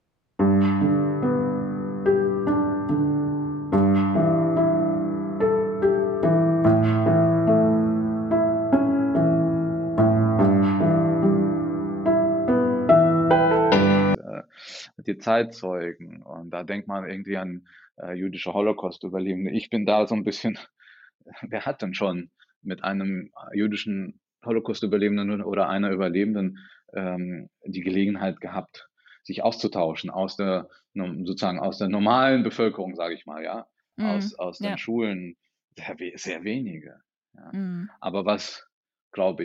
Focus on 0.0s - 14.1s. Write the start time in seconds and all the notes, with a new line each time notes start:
0.39 G2
0.81 D3
1.22 B3
2.06 G4
2.47 D4
2.89 D3
3.72 G2
4.15 E3
4.56 E4
5.40 A4
5.82 G4
6.23 E3
6.64 A2
7.06 E3
7.47 A3
8.31 E4
8.73 C#4
9.15 E3
9.98 A2
10.39 G2
10.80 E3
11.23 G3
12.06 E4
12.48 B3
12.89 E3 E5
13.31 B4 G5
13.51 A4
13.72 G2 D3 G3 B3 D4 G4 B4